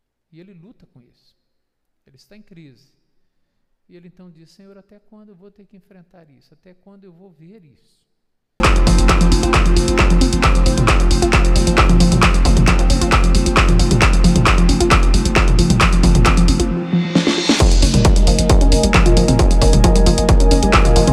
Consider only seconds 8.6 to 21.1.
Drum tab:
CC |----------------|----------------|----------------|----------------|
HH |xxoxxxoxxxox-xox|xxoxxxoxxxox-xox|xxoxxxoxxxox-xox|xxoxxxoxxxox-xox|
CP |x---x---x---x---|x---x---x---x---|x---x---x---x---|x---x---x---x---|
SD |----------------|----------------|----------------|----------------|
T2 |----------------|---o---------o-o|---o---------o-o|---o---------o-o|
BD |o-o-o---o---o---|o---o---o---o---|o-o-o---o---o---|o---o---o---o---|

CC |----------------|x---------------|----------------|
HH |xxoxxxox--------|xxoxxxoxxxoxxxox|xxoxxxoxxxoxxxox|
CP |x---x-----------|------------x---|------------x---|
SD |------------oo-o|----------------|----------------|
T2 |---o------------|---o---------o-o|---o---------o-o|
BD |o-o-o-----------|o---o---o---o---|o-o-o---o---o---|